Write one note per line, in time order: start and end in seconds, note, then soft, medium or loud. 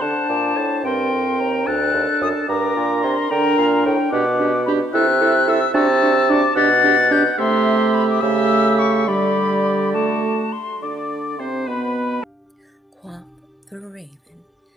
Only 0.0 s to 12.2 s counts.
0.00 0.14 D3 medium
0.00 0.87 D4 medium
0.00 0.85 C5 medium
0.00 0.28 F#5 medium
0.00 0.84 A5 loud
0.29 0.56 A#2 medium
0.29 0.59 D5 medium
0.56 0.86 A2 medium
0.56 0.84 A5 medium
0.84 1.13 G2 medium
0.84 1.68 C4 medium
0.84 1.68 A#4 medium
0.84 1.68 G5 medium
0.84 1.42 C6 medium
1.12 1.41 F2 medium
1.40 1.66 D#2 medium
1.40 1.68 A#5 medium
1.67 1.93 D2 medium
1.67 2.49 D4 medium
1.67 2.49 A4 medium
1.67 2.49 A5 medium
1.67 2.21 F#6 loud
1.94 2.06 D#2 medium
2.21 2.34 F#2 medium
2.21 2.28 D#6 loud
2.48 2.76 G2 medium
2.48 3.30 D4 medium
2.48 3.30 A#4 medium
2.48 3.30 A#5 medium
2.48 3.04 D6 loud
2.76 3.03 A#2 medium
3.03 3.16 C3 medium
3.03 3.32 C6 loud
3.30 3.57 D3 medium
3.30 4.11 D4 medium
3.30 3.96 A#4 loud
3.30 3.57 G5 medium
3.30 3.85 A#5 loud
3.58 3.85 A#2 loud
3.58 3.85 F5 medium
3.85 3.98 A2 medium
3.85 4.12 G5 medium
4.11 4.85 B2 loud
4.11 4.24 D4 medium
4.11 4.25 G4 medium
4.11 4.66 F#5 loud
4.11 4.62 D6 loud
4.40 4.52 D4 medium
4.40 4.53 G4 medium
4.66 4.80 D4 medium
4.66 4.79 G4 medium
4.66 4.72 B5 loud
4.93 5.65 C3 loud
4.93 5.06 E4 medium
4.93 5.07 A4 loud
4.93 5.71 E5 loud
4.93 5.51 F#6 loud
5.21 5.33 E4 medium
5.21 5.33 A4 loud
5.48 5.60 E4 medium
5.48 5.60 A4 loud
5.48 5.74 E6 loud
5.74 6.47 C3 loud
5.74 5.87 D4 loud
5.74 5.87 F#4 loud
5.74 6.55 A5 loud
5.74 6.31 E6 loud
6.02 6.14 D4 medium
6.02 6.14 F#4 medium
6.30 6.42 D4 loud
6.30 6.42 F#4 medium
6.30 6.56 D6 loud
6.56 7.29 B2 loud
6.56 6.69 D4 medium
6.56 6.69 G4 loud
6.56 7.40 F#5 loud
6.56 7.14 A6 loud
6.84 6.97 D4 medium
6.84 6.97 G4 loud
7.11 7.24 D4 loud
7.11 7.23 G4 medium
7.11 7.39 G6 loud
7.38 8.19 C3 loud
7.38 8.19 A3 medium
7.38 8.18 G4 loud
7.38 8.22 E5 loud
7.38 7.96 C6 loud
7.94 8.09 B5 loud
8.10 8.22 D6 loud
8.21 9.09 C#3 loud
8.21 9.09 A3 loud
8.21 9.06 G4 loud
8.21 9.06 E5 loud
8.21 8.80 E6 loud
8.79 9.09 C#6 loud
9.07 10.53 D3 medium
9.07 9.96 G3 medium
9.07 9.96 G4 medium
9.07 10.36 D5 medium
9.07 9.93 B5 loud
9.94 10.54 A3 medium
9.94 10.54 F#4 medium
9.94 10.54 A5 medium
10.53 10.84 C6 loud
10.82 11.41 D3 medium
10.82 11.36 D4 medium
10.82 11.41 D5 medium
10.82 11.36 D5 medium
10.82 11.38 D6 medium
11.38 11.67 C3 medium
11.38 11.68 C4 medium
11.38 11.69 C5 medium
11.38 11.70 C5 medium
11.38 11.45 C6 medium
11.66 12.22 B2 medium
11.66 12.22 B3 medium
11.66 12.24 B4 medium
11.66 12.22 B4 medium
11.66 12.21 B5 medium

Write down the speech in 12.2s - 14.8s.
quoth the raven,